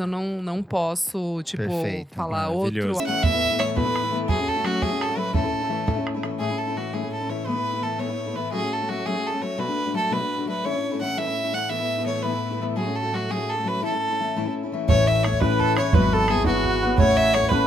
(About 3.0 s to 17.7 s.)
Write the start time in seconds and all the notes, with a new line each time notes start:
Already playing: A2 A3
3.00 A3
3.06 E3 A3 C#4 E4 F#5
3.23 E2 B2 E3 A3 B3 E4 E5, bodhran
3.33 E3 A3 B3 E4
3.44 bodhran
3.50 E3 A3 B3 E4
3.59 E3 A3 B3 E4 C#5, bodhran
3.69 C#5
3.75 E2 B2 E3 A3 B3 E4 B4, bodhran
3.85 E3 A3 B3 E4
3.96 bodhran
4.02 E3 A3 B3 E4
4.10 E3 A3 B3 E4
4.28 F#3 A3 C#4 F#4 G#4, bodhran
4.39 A3 C#4 F#4
4.48 A4, bodhran
4.56 A3 C#4 F#4
4.64 F#3 A3 C#4 F#4, bodhran
4.82 F#3 A3 C#4 F#4 G#4, bodhran
4.91 A3 C#4 F#4
5.01 A4, bodhran
5.09 A3 C#4 F#4
5.16 F#3 A3 C#4 F#4 B4
5.33 A2 E3 A3 C#4 E4 A4, bodhran
5.43 A3 C#4 E4
5.54 bodhran
5.61 A3 C#4 E4
5.69 E3 A3 C#4 E4
5.86 A2 E3 A3 C#4 E4, bodhran
5.96 A3 C#4 E4
6.07 bodhran
6.14 A3 C#4 E4
6.23 E3 A3 C#4 E4, bodhran
6.39 A2 E3 A3 C#4 E4 G#4
6.49 A3 C#4 E4
6.58 A4
6.67 A3 C#4 E4
6.76 E3 A3 C#4 E4 F#4
6.93 A2 E3 A3 C#4 E4 G#4
7.02 A3 C#4 E4
7.12 A4
7.21 A3 C#4 E4
7.29 E3 A3 C#4 E4 C#5
7.47 E3 A3 B3 E4 B4
7.55 A3 B3 E4
7.73 A3 B3 E4
7.82 E3 A3 B3 E4 A4
7.98 E3 A3 B3 E4 C#5
8.08 A3 B3 E4
8.26 A3 B3 E4
8.35 E3 A3 B3 E4 B4
8.52 F#3 A3 C#4 F#4 G#4
8.62 A3 C#4 F#4
8.73 A4
8.80 A3 C#4 F#4
8.89 F#3 A3 C#4 F#4
9.06 F#3 A3 C#4 F#4 G#4
9.14 A3 C#4 F#4
9.26 A4
9.32 A3 C#4 F#4
9.40 F#3 A3 C#4 F#4 C#5
9.58 B2 F#3 A3 D4 F#4 B4
9.67 A3 D4 F#4
9.85 A3 D4 F#4
9.94 F#3 A3 D4 F#4 A4
10.10 B2 F#3 A3 D4 F#4 B4
10.19 A3 D4 F#4
10.38 A3 D4 F#4
10.46 F#3 A3 D4 F#4 B4
10.64 A2 E3 A3 C#4 E4 C#5
10.73 A3 C#4 E4
10.91 A3 C#4 E4
11.01 E3 A3 C#4 E4 F#5
11.17 A2 E3 A3 C#4 E4 E5
11.27 A3 C#4 E4
11.43 A3 C#4 E4
11.52 E3 A3 C#4 E4 F#5
11.69 E3 A3 B3 E4 E5
11.79 A3 B3 E4
11.98 A3 B3 E4
12.05 E3 A3 B3 E4 C#5
12.22 E3 A3 B3 E4 B4
12.33 A3 B3 E4
12.51 A3 B3 E4
12.60 E3 A3 B3 E4
12.76 F#3 A3 C#4 F#4 G#4
12.86 A3 C#4 F#4
12.96 A4
13.02 A3 C#4 F#4
13.12 F#3 A3 C#4 F#4
13.29 F#3 A3 C#4 F#4 G#4
13.38 A3 C#4 F#4
13.50 A4
13.57 A3 C#4 F#4
13.64 F#3 A3 C#4 F#4 B4
13.81 A2 E3 A3 C#4 E4 A4
13.92 A3 C#4 E4
14.10 A3 C#4 E4
14.20 E3 A3 C#4 E4
14.36 A2 E3 A3 C#4 E4
14.45 A3 C#4 E4
14.63 A3 C#4 E4
14.72 E3 A3 C#4 E4
14.88 A1 A2 E3 A3 C#4 E4 C#5, bodhran
15.07 E5, bodhran
15.24 E3 A3 C#4 E4 C#5, bodhran
15.33 bodhran
15.40 E3 A3 C#4 E4 B4, bodhran
15.44 A2
15.59 A4, bodhran
15.77 A3 C#4 E4 C#5, bodhran
15.93 G#1 G#2 E3 F#3 B3 E4 F#4 B4, bodhran
16.12 A4, bodhran
16.28 F#3 B3 E4 F#4 G#4, bodhran
16.36 bodhran
16.45 G#2 E3 F#3 B3 E4 F#4, bodhran
16.58 F#4
16.64 bodhran
16.70 F#4
16.82 F#3 B3 E4 F#4 B4
16.98 A1 A2 A3 C#4 E4 A4 C#5, bodhran
17.17 E5, bodhran
17.34 A3 C#4 E4 A4 C#5, bodhran
17.43 bodhran
17.49 E4 A4 B4, bodhran
17.53 A2 A3 C#4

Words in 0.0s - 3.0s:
Eu não, não posso, tipo, Perfeito, falar outro Maravilhoso.